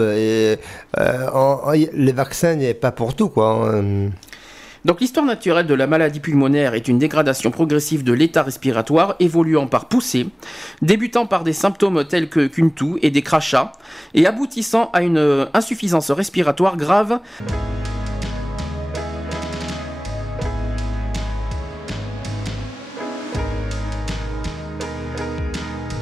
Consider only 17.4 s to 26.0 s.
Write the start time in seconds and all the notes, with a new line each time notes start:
Already playing: B3 C#4 D#4 G#4 A#4 C#5
17.47 G#1 C#3 G#3 B3 D#4 E4 D#5, kick, ride, riser
17.53 G#4
17.85 ride
18.06 ride
18.22 snare, ride
18.59 D#2, snare, ride
18.94 B3 D#4 E4 G#4, ride
19.29 B3 D#4 E4, snare, ride
19.35 G#4
19.42 snare, ride
19.53 snare, ride
19.61 snare, ride
19.68 snare, ride
20.05 G#1, ride
20.39 G#1 B3 D#4, kick, ride
20.43 E4 G#4
20.78 ride
21.15 snare, ride
21.51 D#2, kick, ride
21.88 G#1, snare, ride
22.25 G#1, ride
22.46 snare, ride
22.97 B3 D#4 E4 G#4
23.32 G#1 B2 G#3 B3 D#4 G#4 A#4, kick, ride
23.36 G#4 A#4
23.71 ride
23.92 ride
24.08 snare, ride
24.44 D#2, snare, ride
24.80 B3 D#4 G#4 A#4, ride
25.15 B3 D#4, ride
25.19 G#4 A#4
25.38 kick
25.54 snare, ride
25.90 G#1, ride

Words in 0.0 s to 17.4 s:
Et en- en- les vaccins n'est pas pour tout, quoi. hein. Donc l'histoire naturelle de la maladie pulmonaire est une dégradation progressive de l'état respiratoire évoluant par poussée, débutant par des symptômes tels que qu'une toux et des crachats, et aboutissant à une euh, insuffisance respiratoire grave,